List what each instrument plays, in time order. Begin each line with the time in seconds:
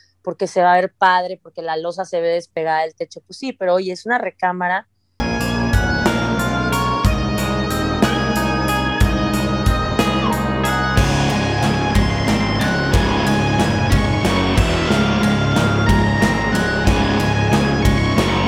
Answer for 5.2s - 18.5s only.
Already playing: picked electric bass A#1, clean electric guitar A#2 C#4 A#4, string section C#3 F3 G#3 C#4, lead electric guitar G#5
5.40 picked electric bass A#1, clean electric guitar A#3, closed hi-hat
5.73 picked electric bass C#1, clean electric guitar C#4, lead electric guitar F#5, kick, closed hi-hat
6.05 picked electric bass A#1, clean electric guitar A#4, lead electric guitar F5, snare, closed hi-hat
6.37 picked electric bass B1, clean electric guitar F4, closed hi-hat
6.72 clean electric guitar A#4, lead electric guitar C#5, closed hi-hat
7.02 picked electric bass C2, clean electric guitar G#2, string section C3 D#3 D#4, lead electric guitar D#5, kick, closed hi-hat
7.38 picked electric bass C2, clean electric guitar G#3, closed hi-hat
7.70 picked electric bass D#1, clean electric guitar C4, closed hi-hat
8.02 picked electric bass C2, clean electric guitar G#4, lead electric guitar G#5, snare, closed hi-hat
8.35 picked electric bass C2, clean electric guitar D#4, closed hi-hat
8.68 clean electric guitar G#4, closed hi-hat
9.00 picked electric bass C2, clean electric guitar G#2, lead electric guitar D#5, kick, closed hi-hat
9.33 picked electric bass C2, clean electric guitar G#3, closed hi-hat
9.66 picked electric bass D#1, clean electric guitar C4, kick, closed hi-hat
9.99 picked electric bass C2, clean electric guitar G#4, snare, closed hi-hat
10.31 picked electric bass C2, clean electric guitar D#4, closed hi-hat
10.64 clean electric guitar G#4, lead electric guitar F#5, closed hi-hat
10.96 picked electric bass C#1, distorted electric guitar C#2 G#2 C#3, clean electric guitar C#2, string section C#3 F3 G#3 C4, lead electric guitar G#5, kick, snare, crash
11.04 lead electric guitar G#5
11.12 lead electric guitar G#5
11.20 lead electric guitar G#5
11.29 picked electric bass C#1, distorted electric guitar C#2 G#2, clean electric guitar G#3, lead electric guitar G#5, ride
11.36 lead electric guitar G#5
11.43 lead electric guitar G#5
11.52 lead electric guitar G#5
11.59 picked electric bass C#1, distorted electric guitar C#2, lead electric guitar G#5, snare, ride
11.63 distorted electric guitar G#2, clean electric guitar C#3
11.67 lead electric guitar G#5
11.75 lead electric guitar G#5
11.82 lead electric guitar G#5
11.91 lead electric guitar G#5
11.95 distorted electric guitar C#2 G#2, clean electric guitar G#3, lead electric guitar C6, kick, ride
12.01 lead electric guitar C6
12.10 lead electric guitar C6
12.18 lead electric guitar C6
12.25 picked electric bass G#1, distorted electric guitar C#2 G#2, clean electric guitar C4, lead electric guitar C6, snare, ride
12.33 lead electric guitar C6
12.41 lead electric guitar C6
12.48 lead electric guitar C6
12.56 lead electric guitar F#5 C6
12.60 picked electric bass C#1, distorted electric guitar C#2 G#2, clean electric guitar G#3, ride
12.92 picked electric bass C#1, distorted electric guitar C#2 G#2 C#3, clean electric guitar C#2, lead electric guitar G#5, kick, snare, ride
13.00 lead electric guitar G#5
13.07 lead electric guitar G#5
13.17 lead electric guitar G#5
13.23 picked electric bass C#1, distorted electric guitar C#2 G#2, clean electric guitar G#3, lead electric guitar G#5, ride
13.31 lead electric guitar G#5
13.40 lead electric guitar G#5
13.47 lead electric guitar G#5
13.54 lead electric guitar G#5
13.59 picked electric bass F1, distorted electric guitar C#2 G#2, clean electric guitar C#3, snare, ride
13.63 lead electric guitar G#5
13.71 lead electric guitar G#5
13.79 lead electric guitar G#5
13.87 distorted electric guitar C#2, lead electric guitar G#5 C#6
13.91 distorted electric guitar G#2, clean electric guitar G#3, kick, ride
13.99 lead electric guitar C#6
14.05 lead electric guitar C#6
14.14 lead electric guitar C#6
14.22 picked electric bass F#1, distorted electric guitar F#2 C#3 F#3, clean electric guitar F#2, string section F#3 F#4, lead electric guitar C#6, snare, ride
14.26 string section C#5, lead electric guitar C#6
14.37 lead electric guitar C#6
14.44 lead electric guitar C#6
14.56 picked electric bass E1, distorted electric guitar E2 B2 E3, clean electric guitar E2, string section E3 B3 B4 E5, lead electric guitar E5, kick, crash
14.87 distorted electric guitar C#2 G#2 C#3, clean electric guitar C#2, string section F3 G#3, lead electric guitar F5, snare
14.91 picked electric bass C#1, string section G#4, lead electric guitar F5
15.02 lead electric guitar F5
15.08 lead electric guitar F5
15.16 lead electric guitar F5
15.22 picked electric bass C#1, distorted electric guitar C#2 G#2, clean electric guitar G#3, lead electric guitar F5, ride
15.30 lead electric guitar F5
15.39 lead electric guitar F5
15.45 lead electric guitar F5
15.52 distorted electric guitar C#2 G#2, lead electric guitar F5
15.56 picked electric bass C#1, clean electric guitar C#3, snare, ride
15.61 lead electric guitar F5
15.68 lead electric guitar F5
15.76 lead electric guitar F5
15.87 distorted electric guitar C#2 G#2, clean electric guitar G#3, lead electric guitar A#5, kick, ride
15.93 lead electric guitar A#5
16.02 lead electric guitar A#5
16.09 lead electric guitar A#5
16.18 distorted electric guitar C#2 G#2, clean electric guitar C4, lead electric guitar A#5
16.22 picked electric bass G#1, lead electric guitar A#5, snare, ride
16.33 lead electric guitar A#5
16.42 lead electric guitar A#5
16.52 picked electric bass C#1, distorted electric guitar C#2 G#2, clean electric guitar G#3, lead electric guitar F#5, ride
16.85 picked electric bass C#1, clean electric guitar C#2, distorted electric guitar C#2 G#2 C#3, lead electric guitar G#5, kick, snare, ride
16.92 lead electric guitar G#5
17.02 lead electric guitar G#5
17.10 lead electric guitar G#5
17.17 picked electric bass C#1, distorted electric guitar C#2 G#2, clean electric guitar G#3, lead electric guitar G#5, ride
17.25 lead electric guitar G#5
17.33 lead electric guitar G#5
17.41 lead electric guitar G#5
17.48 distorted electric guitar C#2 G#2, clean electric guitar C#3, lead electric guitar G#5
17.53 picked electric bass C#1, lead electric guitar G#5, snare, ride
17.65 lead electric guitar G#5
17.73 lead electric guitar G#5
17.82 distorted electric guitar C#2 G#2, clean electric guitar G#3, lead electric guitar C#6, kick, ride
17.90 lead electric guitar C#6
17.98 lead electric guitar C#6
18.06 lead electric guitar C#6
18.13 lead electric guitar C#6
18.17 picked electric bass F#1, clean electric guitar F#2, distorted electric guitar F#2 C#3 F#3, string section C#3 F#3 F#4 C#5, snare, ride
18.22 lead electric guitar C#6
18.29 lead electric guitar C#6
18.37 lead electric guitar C#6